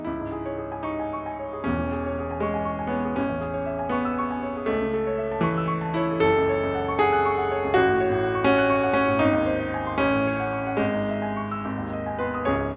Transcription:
grand piano
0.04 C#2 E4
0.20 G#2
0.32 G#4
0.45 C#5
0.58 G#4
0.72 G#5
0.83 D#4 C#6
1.00 G#5
1.13 C#6
1.26 G#5
1.39 C#5
1.53 G#4
1.64 E1 E2 C#4
1.79 E3
1.92 G#4
2.06 C#5
2.19 G#4
2.31 G#5
2.40 G#3 C#6
2.54 G#5
2.65 C#6
2.79 G#5
2.87 B3 C#5
3.05 G#4
3.16 A1 C#4
3.30 E2
3.41 G#4
3.54 C#5
3.66 E5
3.79 G#5
3.89 B3 C#6
4.05 E6
4.19 C#6
4.31 G#5
4.43 C#5
4.57 G#4
4.66 C#2 A3
4.81 C#3
4.93 A4
5.07 C#5
5.18 E5
5.32 A5
5.41 E3 C#6
5.58 E6
5.68 C#6
5.81 A5
5.94 E4 C#5
6.11 A4
6.20 F#1 A4
6.36 C#2
6.49 C#5
6.63 C#2
6.75 F#5
6.88 C#6
6.99 G#4 F#5
7.13 F#6
7.26 C#6
7.38 F#5
7.51 C#5
7.64 C#2
7.74 A1 F#4
7.88 A2
8.00 C#5
8.10 A2
8.23 F#5
8.35 C#6
8.44 C#4 F#5
8.58 F#6
8.70 C#6
8.83 F#5
8.93 C#4 C#5
9.08 A2
9.19 G#1 D#4
9.33 D#2
9.46 C5
9.59 D#5
9.74 G#5
9.87 C6
9.98 A1 C#4
10.14 A2
10.27 C#5
10.40 F#5
10.54 C#6
10.67 F#5
10.77 G#1 G#3
10.94 G#2
11.09 E5
11.22 G#5
11.37 C#6
11.51 E6
11.65 G#1
11.78 D#2
11.93 D#5
12.06 G#5
12.19 B3 B4 C6
12.34 D#6
12.45 C#1 C#2 C#4 G#4 C#5

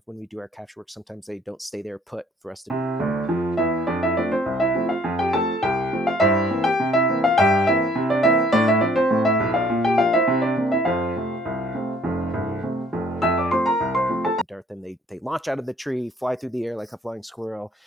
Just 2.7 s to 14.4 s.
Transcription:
upright piano
Already playing: E4 C5 E5
2.70 C3
3.00 D2 D3
3.28 F2 F3
3.57 E2 E3 E4 E5
3.87 F2 D4 D5
4.03 E4 E5
4.17 F3 A3 C4 D4 D5
4.32 C4 C5
4.46 C2
4.60 E4 E5
4.75 F3 A3 C4
4.89 F4 F5
5.04 F2
5.19 G4 G5
5.33 F3 A3 C4 A4 A5
5.63 C2 G4 G5
5.93 F3 A3 C4
6.07 F4 F5
6.20 G2 E4 C5 E5
6.50 E3 A#3 C4
6.64 G4 G5
6.80 C3
6.93 E4 E5
7.09 E3 A#3 C4
7.24 F4 F5
7.38 G2 G4 E5 G5
7.67 E3 A#3 C4 E4 E5
7.95 C3
8.10 D4 D5
8.23 E3 A#3 C4 E4 E5
8.52 A2 D4 D5
8.68 E4 E5
8.81 F3 C4 D4 D5
8.96 C4 C5
9.11 A2
9.25 E4 E5
9.40 B1 B2
9.54 F4 D5 F5
9.70 A#2
9.85 G4 G5
9.98 F3 A#3 D4 F4 F5
10.13 E4 C5 E5
10.27 C3
10.42 D4 D5
10.57 C3 A#3 C4
10.72 E4 E5
10.85 F2 F4 C5 F5
11.16 C3 A3 C4
11.45 C2
11.74 C3 A3 C4
12.04 F1 F2
12.34 C1 C2
12.63 C3 A3 C4
12.93 F1 F2
13.22 F2 E5 E6
13.38 D5 D6
13.51 F3 A3 C4 C5 C6
13.66 A#4 A#5
13.80 C2
13.95 C5 C6
14.09 F3 A3 C4
14.25 A4 A5
14.38 A#5

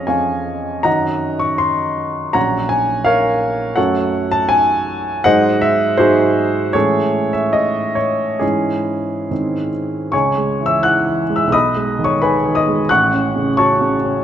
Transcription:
upright piano
Already playing: F2 F3 C#4 G#4 C#5 D#5 F5
0.07 F2 F3 C#4 G#4 C#5 F5 G#5
0.83 F#2 D#3 C#4 F#4 D#5 F#5 A#5
1.39 C#6
1.58 C6
2.33 A#1 F#3 C#4 F#4 C#5 F#5 A#5
2.69 G#5
3.05 A#4 C#5 F5
3.76 F#2 F#3 A3 F#4 A4 C#5 F#5
4.32 A5
4.49 G#5
5.24 G#2 F#3 G#3 D#4 C5 D#5 F#5
5.61 E5
5.97 G#2 F#3 G#3 D#4 F#4 G#4 C5
6.73 A2 E3 G#3 C#4 G#4 A4 C#5
7.33 E5
7.53 D#5
7.95 C#5
8.39 G#2 E3 G#3 C#4 E4 G#4
9.30 G#2 D#3 G#3 C4
10.12 C#2 C#5 G#5 C#6
10.37 G#3
10.61 E3
10.66 E5 E6
10.83 E4 F#5 F#6
11.07 E3
11.29 G#3
11.36 E5 E6
11.47 B1
11.52 D#5 B5 D#6
11.76 G#3
11.99 D#3
12.04 C#5 C#6
12.22 G#4 B4 G#5 B5
12.45 D#3
12.55 D#5 D#6
12.67 G#3
12.89 A1 F#5 C#6 F#6
13.14 C#4
13.35 C#3
13.57 F#4 C#5 A5 C#6
13.81 C#3
14.04 C#4

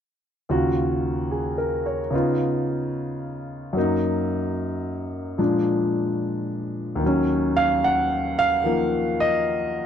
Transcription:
grand piano
0.49 D#2 C#3 F4 F#4
1.31 G#4
1.58 A#4
1.86 C#5
2.11 C#3 B3 D#4
2.15 F4
3.73 F#2 F#3 A#3
3.78 D#4
5.38 A#2 F3 G#3 D4
6.95 D#2 D#3
7.03 F#3 C#4
7.57 F5
7.84 F#5
8.39 F5
8.64 D#3 F3 A#3
9.20 D#5

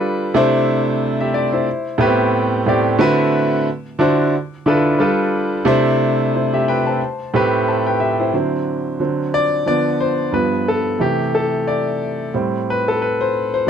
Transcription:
grand piano
Already playing: G3 D4 F4 A4 B4
0.34 C3 A3 D4 E4 C5
1.20 G4 E5
1.34 D5
1.53 E4 C5
1.98 A2 A3 B3 G4 B4
2.06 C4
2.66 A2 A3 C4 G4 D5
2.98 D3 A3 C4 E4 F#4 B4
3.99 D3 D4 E4 F#4 C5
4.66 D3 D4 E4 F4 A4 B4
4.99 G3 D4 F4 A4 B4
5.65 C3 A3 D4 E4 C5
6.35 E4 C5
6.54 G4 E5
6.68 B4 G5
6.87 C5 A5
7.34 A2 A3 C4 G4 B4
7.68 C5 A5
7.87 B4 G5
8.00 G4 E5
8.20 E4 C5
8.34 D3 F#3 C4
9.00 D3 F#3 C4
9.34 D5
9.66 D3 F3 B3 D5
10.00 C5
10.32 G2 F3 B3 B4
10.68 A4
10.99 C3 E3 A3 G4
11.35 A4
11.68 D5
12.34 A2 G3 C4
12.70 B4
12.88 A4
13.02 B4
13.21 C5
13.54 C5

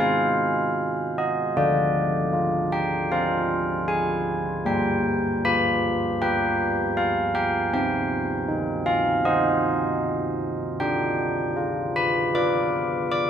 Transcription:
church bells
Already playing: G#3
0.00 D#4 C5 F5
1.18 D#5
1.57 D3 D5
2.33 F4
2.72 G5
3.12 F4 C5 F5
3.88 G#5
4.65 G3 G5
5.45 F4 B5
6.22 F4 B4 G5
6.97 F5
7.35 G5
7.74 C4 G5
8.48 D#4
8.86 F5
9.25 D#4 C5 D#5
10.80 D4 G5
11.56 F4
11.96 B5
12.35 F4 B4 D6
13.12 D6

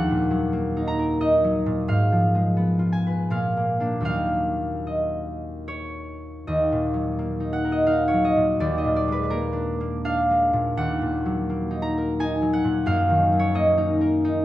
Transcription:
harp
Already playing: D#2 A#3 A#4 F#5
0.11 A#2
0.31 F#3
0.53 A#3
0.77 D#4
0.88 A#5
0.99 A#4
1.21 D#4 D#5
1.44 F#3
1.66 A#2
1.88 G#2 F5
2.12 F3
2.35 G#3
2.57 B3
2.79 F4
2.92 G#5
3.07 B4
3.30 A#2 F5
3.57 A#3
3.80 A#3 D4
4.01 D#2 F#3 A#3 D#4
4.05 F5
4.87 D#5
5.68 C#5
6.47 D#2 D#5
6.72 A#2
6.94 F#3
7.19 A#3
7.40 D#4
7.53 F#5
7.65 A#4
7.72 D#5
7.87 D#4 F5
8.08 C#5
8.14 F#3
8.25 D#5
8.36 A#2
8.60 D#2 D5
8.78 D#5
8.84 A#2
8.96 D5
9.08 G#3
9.12 B4
9.23 B4
9.30 A#3 A#4
9.53 D4
9.80 A#3
10.05 D4 F5
10.30 G#3
10.53 A#2
10.77 D#2 F#5
11.02 A#2
11.26 F#3
11.50 A#3
11.71 D#4
11.82 A#5
11.98 A#4
12.20 D#4 G#5
12.42 F#3
12.53 F#5
12.64 A#2
12.86 F#2 F5
13.10 D#3
13.33 F#3
13.39 C#5
13.54 A#3 D#5
13.78 D#4
14.01 A#4
14.25 D#4

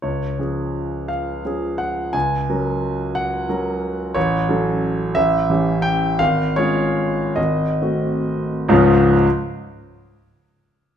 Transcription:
grand piano
0.02 C#2 C#5
0.39 F3 C#4 G#4
1.08 F5
1.45 F3 C#4 G#4
1.78 F#5
2.13 C#2 G#5
2.50 F#3 C#4 A#4
3.15 F#5
3.49 F#3 C#4 A#4
4.14 A1 C#5
4.49 F#3 C#4 A4
5.15 A1 E5
5.50 E3 C#4 G4
5.82 G5
6.19 G#1 F5
6.56 G#3 C#4 F4 C#5
7.36 G#1 D#5
7.81 A3 C4 F#4
8.69 C#2 G#2 F3 G#3 C#4 F4 F5

